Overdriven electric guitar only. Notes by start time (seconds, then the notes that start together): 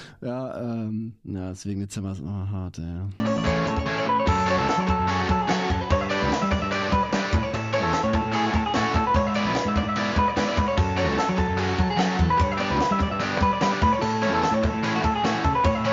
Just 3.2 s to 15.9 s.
3.26 muted overdriven electric guitar stroke
3.44 E3 A3 C#4 E4
3.67 muted overdriven electric guitar stroke
3.86 E3 A3 C#4 E4
4.06 muted overdriven electric guitar stroke
4.26 muted overdriven electric guitar stroke
4.46 C#4 F#4 A4 C#5
4.67 muted overdriven electric guitar stroke
4.87 muted overdriven electric guitar stroke
5.08 C#4 F#4 A4 C#5
5.29 muted overdriven electric guitar stroke
5.48 C#4 F#4 A4 C#5
5.68 muted overdriven electric guitar stroke
5.90 muted overdriven electric guitar stroke
6.10 D4 G4 B4 D5
6.31 muted overdriven electric guitar stroke
6.51 muted overdriven electric guitar stroke
6.71 D4 G4 B4 D5
6.92 muted overdriven electric guitar stroke
7.13 D4 G4 B4 D5
7.34 muted overdriven electric guitar stroke
7.54 muted overdriven electric guitar stroke
7.73 C#4 E4 A4 C#5
7.93 muted overdriven electric guitar stroke
8.14 muted overdriven electric guitar stroke
8.33 C#4 E4 A4 C#5
8.54 muted overdriven electric guitar stroke
8.76 C#4 E4 A4 C#5
8.97 muted overdriven electric guitar stroke
9.16 muted overdriven electric guitar stroke
9.36 B3 E4 B4 D5
9.55 muted overdriven electric guitar stroke
9.77 muted overdriven electric guitar stroke
9.96 B3 E4 B4 D5
10.17 muted overdriven electric guitar stroke
10.36 B3 E4 B4 D5
10.57 muted overdriven electric guitar stroke
10.77 muted overdriven electric guitar stroke
10.97 F#3 C#4 F#4 A4
11.17 muted overdriven electric guitar stroke
11.36 muted overdriven electric guitar stroke
11.57 F#3 C#4 F#4 A4
11.78 muted overdriven electric guitar stroke
11.97 F#3 C#4 F#4 A4
12.17 muted overdriven electric guitar stroke
12.37 muted overdriven electric guitar stroke
12.58 G3 B3 D4 G4
12.79 muted overdriven electric guitar stroke
12.99 muted overdriven electric guitar stroke
13.20 G3 B3 D4 G4
13.41 muted overdriven electric guitar stroke
13.61 G3 B3 D4 G4
13.82 muted overdriven electric guitar stroke
14.02 muted overdriven electric guitar stroke
14.22 E3 A3 C#4 E4
14.44 muted overdriven electric guitar stroke
14.63 muted overdriven electric guitar stroke
14.83 E3 A3 C#4 E4
15.04 muted overdriven electric guitar stroke
15.24 E3 A3 C#4 E4
15.44 muted overdriven electric guitar stroke
15.64 muted overdriven electric guitar stroke
15.85 E3 A3 C#4 E4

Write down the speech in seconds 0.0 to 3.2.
Ja, ähm, ja, deswegen Dezember ist immer hart, ja.